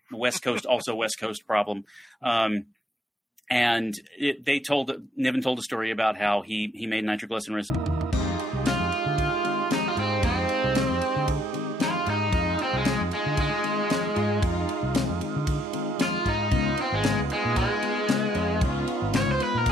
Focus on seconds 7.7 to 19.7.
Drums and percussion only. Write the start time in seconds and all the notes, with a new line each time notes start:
7.74 floor tom
7.86 floor tom
8.01 floor tom
8.13 kick, crash
8.39 ride
8.66 snare, ride
8.92 ride
9.18 kick, ride
9.45 ride
9.71 snare, ride
9.97 ride
10.23 kick, ride
10.49 ride
10.75 snare, ride
11.01 ride
11.28 kick, ride
11.54 ride
11.80 snare, ride
12.06 ride
12.32 kick, ride
12.59 ride
12.85 snare, ride
13.11 ride
13.37 kick, ride
13.64 ride
13.90 snare, ride
14.16 ride
14.42 kick, ride
14.69 ride
14.95 snare, ride
15.21 ride
15.47 kick, ride
15.73 ride
15.99 snare, ride
16.26 kick, ride
16.51 kick, ride
16.77 ride
17.03 snare, ride
17.30 ride
17.56 kick, ride
17.83 ride
18.08 snare, ride
18.35 ride
18.61 kick, ride
18.87 ride
19.14 snare, ride
19.40 ride
19.66 kick, ride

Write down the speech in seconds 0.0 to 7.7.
the West Coast also West Coast problem. Um, and it, they told Niven told a story about how he he made nitroglycerin as